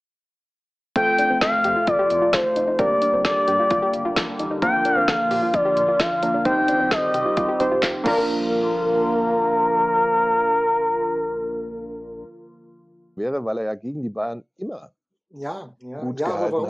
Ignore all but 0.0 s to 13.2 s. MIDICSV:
0, 0, Header, 1, 7, 480
1, 0, Start_track
1, 0, Key_signature, -2, "major"
1, 0, Tempo, 458015
1, 1004, Time_signature, 4, 2, 24, 8
1, 13802, End_track
2, 0, Start_track
2, 0, Title_t, "Analog synth lead"
2, 0, Program_c, 0, 81
2, 1007, Note_on_c, 0, 79, 111
2, 1452, Note_off_c, 0, 79, 0
2, 1486, Note_on_c, 0, 77, 104
2, 1965, Note_on_c, 0, 74, 98
2, 1981, Note_off_c, 0, 77, 0
2, 2446, Note_on_c, 0, 72, 90
2, 2462, Note_off_c, 0, 74, 0
2, 2919, Note_off_c, 0, 72, 0
2, 2925, Note_on_c, 0, 74, 96
2, 3371, Note_off_c, 0, 74, 0
2, 3406, Note_on_c, 0, 74, 83
2, 4083, Note_off_c, 0, 74, 0
2, 4844, Note_on_c, 0, 79, 112
2, 5211, Note_off_c, 0, 79, 0
2, 5211, Note_on_c, 0, 77, 112
2, 5326, Note_off_c, 0, 77, 0
2, 5326, Note_on_c, 0, 77, 106
2, 5806, Note_on_c, 0, 74, 94
2, 5821, Note_off_c, 0, 77, 0
2, 6285, Note_on_c, 0, 77, 99
2, 6301, Note_off_c, 0, 74, 0
2, 6760, Note_off_c, 0, 77, 0
2, 6766, Note_on_c, 0, 79, 105
2, 7247, Note_on_c, 0, 75, 86
2, 7263, Note_off_c, 0, 79, 0
2, 7966, Note_off_c, 0, 75, 0
2, 8443, Note_on_c, 0, 70, 102
2, 12820, Note_off_c, 0, 70, 0
2, 13802, End_track
3, 0, Start_track
3, 0, Title_t, "Synth arpeggio sound"
3, 0, Program_c, 1, 84
3, 1004, Note_on_c, 1, 60, 94
3, 1163, Note_off_c, 1, 60, 0
3, 1243, Note_on_c, 1, 62, 78
3, 1323, Note_off_c, 1, 62, 0
3, 1364, Note_on_c, 1, 60, 76
3, 1444, Note_off_c, 1, 60, 0
3, 1484, Note_on_c, 1, 69, 85
3, 1644, Note_off_c, 1, 69, 0
3, 1725, Note_on_c, 1, 67, 80
3, 1804, Note_off_c, 1, 67, 0
3, 1845, Note_on_c, 1, 65, 74
3, 1925, Note_off_c, 1, 65, 0
3, 1965, Note_on_c, 1, 65, 86
3, 2044, Note_off_c, 1, 65, 0
3, 2085, Note_on_c, 1, 67, 77
3, 2245, Note_off_c, 1, 67, 0
3, 2324, Note_on_c, 1, 65, 75
3, 2404, Note_off_c, 1, 65, 0
3, 2444, Note_on_c, 1, 65, 79
3, 2603, Note_off_c, 1, 65, 0
3, 2684, Note_on_c, 1, 63, 78
3, 2764, Note_off_c, 1, 63, 0
3, 2805, Note_on_c, 1, 63, 76
3, 2884, Note_off_c, 1, 63, 0
3, 2925, Note_on_c, 1, 60, 94
3, 3084, Note_off_c, 1, 60, 0
3, 3164, Note_on_c, 1, 62, 78
3, 3244, Note_off_c, 1, 62, 0
3, 3285, Note_on_c, 1, 60, 75
3, 3364, Note_off_c, 1, 60, 0
3, 3405, Note_on_c, 1, 69, 85
3, 3565, Note_off_c, 1, 69, 0
3, 3646, Note_on_c, 1, 67, 81
3, 3725, Note_off_c, 1, 67, 0
3, 3765, Note_on_c, 1, 65, 73
3, 3845, Note_off_c, 1, 65, 0
3, 3886, Note_on_c, 1, 65, 88
3, 3965, Note_off_c, 1, 65, 0
3, 4006, Note_on_c, 1, 67, 75
3, 4165, Note_off_c, 1, 67, 0
3, 4246, Note_on_c, 1, 65, 77
3, 4325, Note_off_c, 1, 65, 0
3, 4366, Note_on_c, 1, 65, 83
3, 4525, Note_off_c, 1, 65, 0
3, 4607, Note_on_c, 1, 63, 81
3, 4686, Note_off_c, 1, 63, 0
3, 4725, Note_on_c, 1, 63, 75
3, 4804, Note_off_c, 1, 63, 0
3, 4846, Note_on_c, 1, 60, 91
3, 5005, Note_off_c, 1, 60, 0
3, 5085, Note_on_c, 1, 62, 81
3, 5165, Note_off_c, 1, 62, 0
3, 5204, Note_on_c, 1, 60, 76
3, 5284, Note_off_c, 1, 60, 0
3, 5324, Note_on_c, 1, 69, 86
3, 5483, Note_off_c, 1, 69, 0
3, 5563, Note_on_c, 1, 67, 84
3, 5643, Note_off_c, 1, 67, 0
3, 5685, Note_on_c, 1, 65, 73
3, 5764, Note_off_c, 1, 65, 0
3, 5805, Note_on_c, 1, 65, 90
3, 5884, Note_off_c, 1, 65, 0
3, 5924, Note_on_c, 1, 67, 76
3, 6083, Note_off_c, 1, 67, 0
3, 6165, Note_on_c, 1, 65, 78
3, 6245, Note_off_c, 1, 65, 0
3, 6284, Note_on_c, 1, 65, 81
3, 6444, Note_off_c, 1, 65, 0
3, 6524, Note_on_c, 1, 62, 81
3, 6604, Note_off_c, 1, 62, 0
3, 6645, Note_on_c, 1, 62, 75
3, 6724, Note_off_c, 1, 62, 0
3, 6763, Note_on_c, 1, 60, 97
3, 6923, Note_off_c, 1, 60, 0
3, 7003, Note_on_c, 1, 62, 82
3, 7083, Note_off_c, 1, 62, 0
3, 7123, Note_on_c, 1, 60, 74
3, 7203, Note_off_c, 1, 60, 0
3, 7243, Note_on_c, 1, 69, 84
3, 7403, Note_off_c, 1, 69, 0
3, 7484, Note_on_c, 1, 67, 81
3, 7564, Note_off_c, 1, 67, 0
3, 7604, Note_on_c, 1, 65, 75
3, 7684, Note_off_c, 1, 65, 0
3, 7724, Note_on_c, 1, 65, 89
3, 7804, Note_off_c, 1, 65, 0
3, 7845, Note_on_c, 1, 67, 76
3, 8004, Note_off_c, 1, 67, 0
3, 8085, Note_on_c, 1, 65, 75
3, 8164, Note_off_c, 1, 65, 0
3, 8205, Note_on_c, 1, 65, 80
3, 8365, Note_off_c, 1, 65, 0
3, 8445, Note_on_c, 1, 58, 73
3, 8487, Note_on_c, 1, 62, 74
3, 8528, Note_on_c, 1, 65, 71
3, 8571, Note_on_c, 1, 70, 74
3, 12822, Note_off_c, 1, 58, 0
3, 12864, Note_off_c, 1, 62, 0
3, 12906, Note_off_c, 1, 65, 0
3, 12948, Note_off_c, 1, 70, 0
3, 13802, End_track
4, 0, Start_track
4, 0, Title_t, "Synth keys"
4, 0, Program_c, 2, 88
4, 1005, Note_on_c, 2, 57, 67
4, 1005, Note_on_c, 2, 60, 57
4, 1005, Note_on_c, 2, 65, 60
4, 1005, Note_on_c, 2, 69, 70
4, 2886, Note_off_c, 2, 57, 0
4, 2886, Note_off_c, 2, 60, 0
4, 2886, Note_off_c, 2, 65, 0
4, 2886, Note_off_c, 2, 69, 0
4, 2924, Note_on_c, 2, 58, 65
4, 2924, Note_on_c, 2, 62, 59
4, 2925, Note_on_c, 2, 67, 60
4, 2925, Note_on_c, 2, 70, 72
4, 4805, Note_off_c, 2, 62, 0
4, 4806, Note_off_c, 2, 58, 0
4, 4806, Note_off_c, 2, 67, 0
4, 4806, Note_off_c, 2, 70, 0
4, 4844, Note_on_c, 2, 62, 59
4, 4844, Note_on_c, 2, 65, 61
4, 4844, Note_on_c, 2, 70, 74
4, 4845, Note_on_c, 2, 58, 66
4, 6490, Note_off_c, 2, 70, 0
4, 6491, Note_off_c, 2, 58, 0
4, 6491, Note_off_c, 2, 62, 0
4, 6491, Note_off_c, 2, 65, 0
4, 6525, Note_on_c, 2, 58, 52
4, 6525, Note_on_c, 2, 62, 45
4, 6525, Note_on_c, 2, 65, 47
4, 6525, Note_on_c, 2, 70, 56
4, 6764, Note_off_c, 2, 58, 0
4, 6764, Note_off_c, 2, 62, 0
4, 6764, Note_off_c, 2, 65, 0
4, 6764, Note_off_c, 2, 70, 0
4, 6765, Note_on_c, 2, 60, 67
4, 6765, Note_on_c, 2, 63, 63
4, 6765, Note_on_c, 2, 67, 59
4, 6765, Note_on_c, 2, 72, 75
4, 7940, Note_off_c, 2, 60, 0
4, 7940, Note_off_c, 2, 63, 0
4, 7940, Note_off_c, 2, 67, 0
4, 7941, Note_off_c, 2, 72, 0
4, 7964, Note_on_c, 2, 67, 57
4, 7965, Note_on_c, 2, 60, 64
4, 7965, Note_on_c, 2, 63, 56
4, 7965, Note_on_c, 2, 72, 72
4, 8423, Note_on_c, 2, 58, 88
4, 8437, Note_on_c, 2, 62, 77
4, 8444, Note_off_c, 2, 60, 0
4, 8444, Note_off_c, 2, 63, 0
4, 8444, Note_off_c, 2, 67, 0
4, 8444, Note_off_c, 2, 72, 0
4, 8451, Note_on_c, 2, 65, 78
4, 8465, Note_on_c, 2, 70, 94
4, 12800, Note_off_c, 2, 58, 0
4, 12814, Note_off_c, 2, 62, 0
4, 12829, Note_off_c, 2, 65, 0
4, 12842, Note_off_c, 2, 70, 0
4, 13802, End_track
5, 0, Start_track
5, 0, Title_t, "Analog synth pad"
5, 0, Program_c, 3, 89
5, 1002, Note_on_c, 3, 48, 79
5, 1002, Note_on_c, 3, 53, 70
5, 1002, Note_on_c, 3, 57, 74
5, 1003, Note_on_c, 3, 65, 88
5, 2904, Note_off_c, 3, 48, 0
5, 2904, Note_off_c, 3, 53, 0
5, 2904, Note_off_c, 3, 57, 0
5, 2904, Note_off_c, 3, 65, 0
5, 2924, Note_on_c, 3, 50, 79
5, 2924, Note_on_c, 3, 58, 72
5, 2925, Note_on_c, 3, 55, 74
5, 2925, Note_on_c, 3, 67, 89
5, 4825, Note_off_c, 3, 55, 0
5, 4825, Note_off_c, 3, 67, 0
5, 4845, Note_on_c, 3, 53, 73
5, 4845, Note_on_c, 3, 65, 91
5, 6725, Note_off_c, 3, 58, 0
5, 6726, Note_off_c, 3, 50, 0
5, 6745, Note_off_c, 3, 53, 0
5, 6745, Note_off_c, 3, 65, 0
5, 6766, Note_on_c, 3, 51, 82
5, 6766, Note_on_c, 3, 55, 74
5, 6766, Note_on_c, 3, 60, 71
5, 6767, Note_on_c, 3, 67, 92
5, 8428, Note_off_c, 3, 51, 0
5, 8428, Note_off_c, 3, 55, 0
5, 8428, Note_off_c, 3, 60, 0
5, 8428, Note_off_c, 3, 67, 0
5, 8446, Note_on_c, 3, 50, 76
5, 8446, Note_on_c, 3, 53, 70
5, 8446, Note_on_c, 3, 58, 70
5, 8446, Note_on_c, 3, 65, 87
5, 12823, Note_off_c, 3, 50, 0
5, 12823, Note_off_c, 3, 53, 0
5, 12823, Note_off_c, 3, 58, 0
5, 12824, Note_off_c, 3, 65, 0
5, 13802, End_track
6, 0, Start_track
6, 0, Title_t, "Analog synth bass"
6, 0, Program_c, 4, 38
6, 1003, Note_on_c, 4, 29, 108
6, 1113, Note_off_c, 4, 29, 0
6, 1122, Note_on_c, 4, 29, 97
6, 1232, Note_off_c, 4, 29, 0
6, 1362, Note_on_c, 4, 29, 93
6, 1472, Note_off_c, 4, 29, 0
6, 1485, Note_on_c, 4, 29, 97
6, 1594, Note_off_c, 4, 29, 0
6, 1723, Note_on_c, 4, 41, 109
6, 1833, Note_off_c, 4, 41, 0
6, 1965, Note_on_c, 4, 29, 106
6, 2074, Note_off_c, 4, 29, 0
6, 2204, Note_on_c, 4, 41, 103
6, 2313, Note_off_c, 4, 41, 0
6, 2446, Note_on_c, 4, 29, 91
6, 2555, Note_off_c, 4, 29, 0
6, 2684, Note_on_c, 4, 29, 100
6, 2793, Note_off_c, 4, 29, 0
6, 2924, Note_on_c, 4, 31, 108
6, 3033, Note_off_c, 4, 31, 0
6, 3045, Note_on_c, 4, 31, 99
6, 3154, Note_off_c, 4, 31, 0
6, 3286, Note_on_c, 4, 31, 99
6, 3394, Note_off_c, 4, 31, 0
6, 3405, Note_on_c, 4, 31, 102
6, 3514, Note_off_c, 4, 31, 0
6, 3645, Note_on_c, 4, 43, 98
6, 3754, Note_off_c, 4, 43, 0
6, 3886, Note_on_c, 4, 31, 104
6, 3994, Note_off_c, 4, 31, 0
6, 4123, Note_on_c, 4, 31, 91
6, 4233, Note_off_c, 4, 31, 0
6, 4244, Note_on_c, 4, 31, 96
6, 4353, Note_off_c, 4, 31, 0
6, 4367, Note_on_c, 4, 34, 96
6, 4475, Note_off_c, 4, 34, 0
6, 4603, Note_on_c, 4, 33, 92
6, 4713, Note_off_c, 4, 33, 0
6, 4844, Note_on_c, 4, 34, 100
6, 4953, Note_off_c, 4, 34, 0
6, 4963, Note_on_c, 4, 34, 98
6, 5073, Note_off_c, 4, 34, 0
6, 5204, Note_on_c, 4, 34, 102
6, 5313, Note_off_c, 4, 34, 0
6, 5326, Note_on_c, 4, 34, 101
6, 5434, Note_off_c, 4, 34, 0
6, 5562, Note_on_c, 4, 46, 104
6, 5672, Note_off_c, 4, 46, 0
6, 5806, Note_on_c, 4, 34, 112
6, 5914, Note_off_c, 4, 34, 0
6, 6043, Note_on_c, 4, 46, 86
6, 6153, Note_off_c, 4, 46, 0
6, 6286, Note_on_c, 4, 34, 103
6, 6394, Note_off_c, 4, 34, 0
6, 6524, Note_on_c, 4, 34, 102
6, 6633, Note_off_c, 4, 34, 0
6, 6763, Note_on_c, 4, 36, 110
6, 6873, Note_off_c, 4, 36, 0
6, 6884, Note_on_c, 4, 36, 99
6, 6993, Note_off_c, 4, 36, 0
6, 7124, Note_on_c, 4, 36, 97
6, 7233, Note_off_c, 4, 36, 0
6, 7246, Note_on_c, 4, 36, 105
6, 7355, Note_off_c, 4, 36, 0
6, 7483, Note_on_c, 4, 48, 101
6, 7593, Note_off_c, 4, 48, 0
6, 7726, Note_on_c, 4, 36, 111
6, 7834, Note_off_c, 4, 36, 0
6, 7965, Note_on_c, 4, 36, 97
6, 8074, Note_off_c, 4, 36, 0
6, 8086, Note_on_c, 4, 36, 96
6, 8194, Note_off_c, 4, 36, 0
6, 8207, Note_on_c, 4, 39, 93
6, 8315, Note_off_c, 4, 39, 0
6, 8444, Note_on_c, 4, 34, 103
6, 12822, Note_off_c, 4, 34, 0
6, 13802, End_track
7, 0, Start_track
7, 0, Title_t, "Drums"
7, 1003, Note_on_c, 9, 36, 109
7, 1004, Note_on_c, 9, 42, 68
7, 1108, Note_off_c, 9, 36, 0
7, 1108, Note_off_c, 9, 42, 0
7, 1241, Note_on_c, 9, 42, 76
7, 1346, Note_off_c, 9, 42, 0
7, 1482, Note_on_c, 9, 38, 114
7, 1485, Note_on_c, 9, 36, 113
7, 1485, Note_on_c, 9, 42, 83
7, 1587, Note_off_c, 9, 38, 0
7, 1589, Note_off_c, 9, 36, 0
7, 1590, Note_off_c, 9, 42, 0
7, 1721, Note_on_c, 9, 42, 76
7, 1826, Note_off_c, 9, 42, 0
7, 1961, Note_on_c, 9, 42, 70
7, 1965, Note_on_c, 9, 36, 113
7, 2066, Note_off_c, 9, 42, 0
7, 2070, Note_off_c, 9, 36, 0
7, 2204, Note_on_c, 9, 42, 65
7, 2309, Note_off_c, 9, 42, 0
7, 2443, Note_on_c, 9, 38, 118
7, 2443, Note_on_c, 9, 42, 66
7, 2446, Note_on_c, 9, 36, 114
7, 2547, Note_off_c, 9, 38, 0
7, 2547, Note_off_c, 9, 42, 0
7, 2551, Note_off_c, 9, 36, 0
7, 2684, Note_on_c, 9, 42, 73
7, 2789, Note_off_c, 9, 42, 0
7, 2922, Note_on_c, 9, 42, 66
7, 2924, Note_on_c, 9, 36, 111
7, 3027, Note_off_c, 9, 42, 0
7, 3028, Note_off_c, 9, 36, 0
7, 3162, Note_on_c, 9, 42, 76
7, 3267, Note_off_c, 9, 42, 0
7, 3403, Note_on_c, 9, 38, 116
7, 3405, Note_on_c, 9, 36, 118
7, 3406, Note_on_c, 9, 42, 81
7, 3508, Note_off_c, 9, 38, 0
7, 3510, Note_off_c, 9, 36, 0
7, 3511, Note_off_c, 9, 42, 0
7, 3643, Note_on_c, 9, 42, 78
7, 3748, Note_off_c, 9, 42, 0
7, 3882, Note_on_c, 9, 42, 71
7, 3886, Note_on_c, 9, 36, 114
7, 3987, Note_off_c, 9, 42, 0
7, 3991, Note_off_c, 9, 36, 0
7, 4124, Note_on_c, 9, 42, 65
7, 4229, Note_off_c, 9, 42, 0
7, 4364, Note_on_c, 9, 38, 118
7, 4364, Note_on_c, 9, 42, 67
7, 4367, Note_on_c, 9, 36, 118
7, 4469, Note_off_c, 9, 38, 0
7, 4469, Note_off_c, 9, 42, 0
7, 4472, Note_off_c, 9, 36, 0
7, 4605, Note_on_c, 9, 42, 76
7, 4710, Note_off_c, 9, 42, 0
7, 4844, Note_on_c, 9, 36, 115
7, 4844, Note_on_c, 9, 42, 68
7, 4949, Note_off_c, 9, 36, 0
7, 4949, Note_off_c, 9, 42, 0
7, 5083, Note_on_c, 9, 42, 76
7, 5188, Note_off_c, 9, 42, 0
7, 5324, Note_on_c, 9, 38, 117
7, 5326, Note_on_c, 9, 36, 118
7, 5327, Note_on_c, 9, 42, 81
7, 5429, Note_off_c, 9, 38, 0
7, 5431, Note_off_c, 9, 36, 0
7, 5432, Note_off_c, 9, 42, 0
7, 5564, Note_on_c, 9, 46, 55
7, 5668, Note_off_c, 9, 46, 0
7, 5803, Note_on_c, 9, 42, 70
7, 5806, Note_on_c, 9, 36, 118
7, 5908, Note_off_c, 9, 42, 0
7, 5911, Note_off_c, 9, 36, 0
7, 6045, Note_on_c, 9, 42, 66
7, 6149, Note_off_c, 9, 42, 0
7, 6284, Note_on_c, 9, 38, 122
7, 6284, Note_on_c, 9, 42, 67
7, 6286, Note_on_c, 9, 36, 115
7, 6389, Note_off_c, 9, 38, 0
7, 6389, Note_off_c, 9, 42, 0
7, 6391, Note_off_c, 9, 36, 0
7, 6525, Note_on_c, 9, 42, 78
7, 6630, Note_off_c, 9, 42, 0
7, 6763, Note_on_c, 9, 42, 66
7, 6764, Note_on_c, 9, 36, 108
7, 6868, Note_off_c, 9, 36, 0
7, 6868, Note_off_c, 9, 42, 0
7, 7003, Note_on_c, 9, 42, 77
7, 7108, Note_off_c, 9, 42, 0
7, 7244, Note_on_c, 9, 38, 118
7, 7246, Note_on_c, 9, 36, 118
7, 7247, Note_on_c, 9, 42, 83
7, 7349, Note_off_c, 9, 38, 0
7, 7350, Note_off_c, 9, 36, 0
7, 7352, Note_off_c, 9, 42, 0
7, 7484, Note_on_c, 9, 42, 79
7, 7589, Note_off_c, 9, 42, 0
7, 7723, Note_on_c, 9, 42, 72
7, 7726, Note_on_c, 9, 36, 117
7, 7828, Note_off_c, 9, 42, 0
7, 7831, Note_off_c, 9, 36, 0
7, 7964, Note_on_c, 9, 42, 68
7, 8069, Note_off_c, 9, 42, 0
7, 8204, Note_on_c, 9, 38, 120
7, 8204, Note_on_c, 9, 39, 101
7, 8204, Note_on_c, 9, 42, 72
7, 8207, Note_on_c, 9, 36, 118
7, 8309, Note_off_c, 9, 38, 0
7, 8309, Note_off_c, 9, 39, 0
7, 8309, Note_off_c, 9, 42, 0
7, 8311, Note_off_c, 9, 36, 0
7, 8444, Note_on_c, 9, 36, 112
7, 8444, Note_on_c, 9, 49, 94
7, 8549, Note_off_c, 9, 36, 0
7, 8549, Note_off_c, 9, 49, 0
7, 13802, End_track
0, 0, End_of_file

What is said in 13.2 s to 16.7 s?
wäre, weil er ja gegen die Bayern immer ja, ja, gut ja aber warum